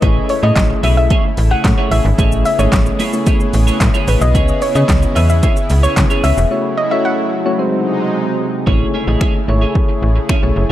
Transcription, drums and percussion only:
0.02 kick, closed hi-hat
0.29 open hi-hat
0.56 kick, snare, clap, closed hi-hat
0.83 open hi-hat
1.10 kick, closed hi-hat
1.37 open hi-hat
1.64 kick, snare, clap, closed hi-hat
1.91 open hi-hat
2.19 kick, closed hi-hat, shaker
2.32 shaker
2.45 open hi-hat, shaker
2.59 shaker
2.72 kick, snare, clap, closed hi-hat, shaker
2.86 shaker
3.00 open hi-hat, shaker
3.13 shaker
3.27 kick, closed hi-hat, shaker
3.40 shaker
3.53 open hi-hat, shaker
3.68 shaker
3.81 kick, snare, clap, closed hi-hat, shaker
3.94 shaker
4.08 open hi-hat, shaker
4.21 shaker
4.35 kick, closed hi-hat, shaker
4.48 shaker
4.62 open hi-hat, shaker
4.75 shaker
4.89 kick, snare, clap, closed hi-hat, shaker
5.02 shaker
5.16 open hi-hat, shaker
5.29 shaker
5.43 kick, closed hi-hat, shaker
5.57 shaker
5.70 open hi-hat, shaker
5.84 shaker
5.97 kick, snare, clap, closed hi-hat, shaker
6.10 shaker
6.24 open hi-hat, shaker
6.38 shaker
8.67 kick
9.21 finger snap, kick
9.75 kick
10.29 finger snap, kick

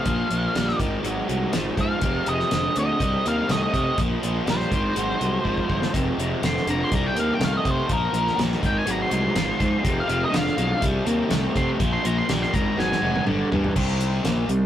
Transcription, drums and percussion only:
0.06 kick, closed hi-hat
0.31 closed hi-hat
0.55 snare, closed hi-hat
0.68 snare
0.80 kick, closed hi-hat
1.04 closed hi-hat
1.29 closed hi-hat
1.53 snare, closed hi-hat
1.77 kick, closed hi-hat
2.01 kick, closed hi-hat
2.26 closed hi-hat
2.40 snare
2.51 snare, closed hi-hat
2.76 closed hi-hat
3.00 kick, closed hi-hat
3.26 closed hi-hat
3.49 snare, closed hi-hat
3.74 kick, closed hi-hat
3.98 kick, closed hi-hat
4.23 closed hi-hat
4.47 snare, closed hi-hat
4.60 snare
4.72 kick, closed hi-hat
4.96 closed hi-hat
5.21 closed hi-hat
5.45 kick
5.57 kick
5.70 kick
5.82 snare
5.94 kick, closed hi-hat
6.20 closed hi-hat
6.43 snare, closed hi-hat
6.57 snare
6.67 closed hi-hat
6.92 kick, closed hi-hat
7.16 closed hi-hat
7.41 snare, closed hi-hat
7.65 kick, closed hi-hat
7.89 kick, closed hi-hat
8.14 closed hi-hat
8.27 snare
8.39 snare, closed hi-hat
8.52 snare
8.63 kick, closed hi-hat
8.87 closed hi-hat
9.11 closed hi-hat
9.36 snare, closed hi-hat
9.60 kick, closed hi-hat
9.85 kick, closed hi-hat
10.09 closed hi-hat
10.34 snare, closed hi-hat
10.47 snare
10.58 closed hi-hat
10.82 kick, closed hi-hat
11.07 closed hi-hat
11.31 snare, closed hi-hat
11.56 kick, closed hi-hat
11.80 kick, closed hi-hat
12.05 closed hi-hat
12.29 snare, closed hi-hat
12.43 snare
12.54 kick, closed hi-hat
12.79 snare
12.92 snare
13.16 high tom
13.27 mid tom
13.52 floor tom
13.64 floor tom
13.76 kick, crash
14.00 closed hi-hat
14.25 snare, closed hi-hat
14.49 closed hi-hat

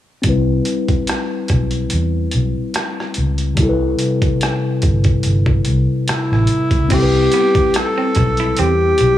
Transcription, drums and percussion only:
0.23 kick, closed hi-hat
0.65 closed hi-hat
0.88 kick, closed hi-hat
1.07 cross-stick, closed hi-hat
1.48 kick, cross-stick, closed hi-hat
1.71 closed hi-hat
1.90 closed hi-hat
2.31 closed hi-hat
2.74 cross-stick, closed hi-hat
3.00 cross-stick
3.14 closed hi-hat
3.38 closed hi-hat
3.57 kick, closed hi-hat
3.99 closed hi-hat
4.22 kick, closed hi-hat
4.41 cross-stick, closed hi-hat
4.82 kick, closed hi-hat
5.04 kick, closed hi-hat
5.23 closed hi-hat
5.46 kick
5.65 closed hi-hat
6.08 cross-stick, closed hi-hat
6.33 cross-stick
6.47 closed hi-hat
6.71 kick, closed hi-hat
6.90 kick, closed hi-hat, crash
7.32 closed hi-hat
7.55 kick, closed hi-hat
7.74 cross-stick, closed hi-hat
8.15 kick, cross-stick, closed hi-hat
8.37 closed hi-hat
8.57 closed hi-hat
8.98 closed hi-hat

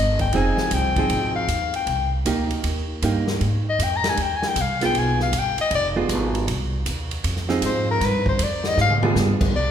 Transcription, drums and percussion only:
0.19 kick, ride
0.33 kick, ride
0.57 snare
0.71 kick, hi-hat pedal, ride
0.96 kick, ride
1.10 kick, ride
1.48 kick, hi-hat pedal, ride
1.74 ride
1.87 kick, ride
2.25 kick, hi-hat pedal, ride
2.51 ride
2.64 kick, ride
3.02 kick, hi-hat pedal, ride
3.27 snare
3.41 kick, ride
3.79 kick, hi-hat pedal, ride
4.04 snare, ride
4.17 kick, ride
4.42 snare
4.56 kick, hi-hat pedal, ride
4.81 snare, ride
4.94 kick, ride
5.20 snare
5.32 kick, hi-hat pedal, ride
5.58 ride
5.71 kick, ride
6.09 kick, hi-hat pedal, ride
6.35 ride
6.48 kick, ride
6.86 kick, hi-hat pedal, ride
7.11 ride
7.24 kick, ride
7.36 snare
7.49 snare
7.62 kick, hi-hat pedal, ride
8.01 kick, snare, ride
8.26 kick
8.39 kick, hi-hat pedal, ride
8.64 snare
8.78 snare
8.90 high tom
9.03 high tom
9.16 snare, hi-hat pedal
9.41 kick, crash
9.54 kick

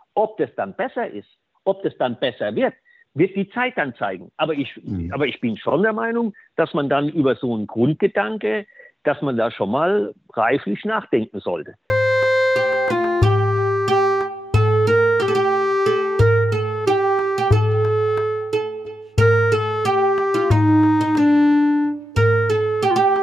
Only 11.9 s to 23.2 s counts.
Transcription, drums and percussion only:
11.91 darbuka tek
12.23 darbuka tek
12.56 darbuka tek
12.73 darbuka ka
12.88 darbuka tek
13.04 darbuka ka
13.22 darbuka dum
13.56 darbuka ka
14.21 darbuka tek
14.54 darbuka dum
15.20 darbuka tek
15.86 darbuka ka
16.20 darbuka dum
17.19 darbuka tek
17.51 darbuka dum
17.85 darbuka tek
18.17 darbuka tek
18.85 darbuka ka
19.18 darbuka dum
19.52 darbuka ka
20.18 darbuka tek
20.50 darbuka dum
20.83 darbuka tek
21.15 darbuka tek
21.83 darbuka ka
22.17 darbuka dum
23.16 darbuka tek

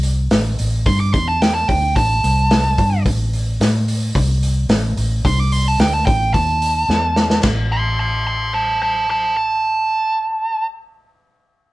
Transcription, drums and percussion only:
0.03 open hi-hat
0.31 snare, open hi-hat
0.59 open hi-hat
0.86 kick, open hi-hat
1.14 kick, open hi-hat
1.42 snare, open hi-hat
1.69 kick, open hi-hat
1.96 kick, open hi-hat
2.24 open hi-hat
2.51 snare, open hi-hat
2.78 kick, open hi-hat
3.06 kick, open hi-hat
3.33 open hi-hat
3.61 snare, open hi-hat
3.88 open hi-hat
4.15 kick, open hi-hat
4.43 open hi-hat
4.69 snare, open hi-hat
4.97 open hi-hat
5.25 kick, open hi-hat
5.52 open hi-hat
5.80 snare, open hi-hat
6.07 kick, open hi-hat
6.34 kick, open hi-hat
6.62 open hi-hat
6.90 snare
7.16 snare
7.30 snare
7.43 kick, snare, ride bell

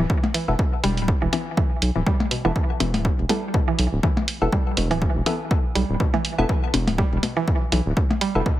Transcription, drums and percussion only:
0.10 kick
0.24 percussion blips
0.34 open hi-hat
0.59 kick
0.84 open hi-hat
0.97 open hi-hat
1.08 kick
1.33 open hi-hat, percussion blips
1.57 kick
1.82 open hi-hat
2.07 kick
2.20 percussion blips
2.31 open hi-hat
2.56 kick
2.80 open hi-hat, percussion blips
2.94 open hi-hat, percussion blips
3.05 kick
3.29 open hi-hat, percussion blips
3.54 kick
3.79 open hi-hat
4.03 kick
4.17 percussion blips
4.28 open hi-hat
4.52 kick
4.77 open hi-hat
4.91 open hi-hat
5.02 kick
5.26 open hi-hat, percussion blips
5.51 kick
5.75 open hi-hat
6.00 kick
6.14 percussion blips
6.25 open hi-hat
6.49 kick
6.74 open hi-hat, percussion blips
6.88 open hi-hat, percussion blips
6.98 kick
7.23 open hi-hat, percussion blips
7.48 kick
7.72 open hi-hat
7.97 kick
8.11 percussion blips
8.21 open hi-hat
8.46 kick

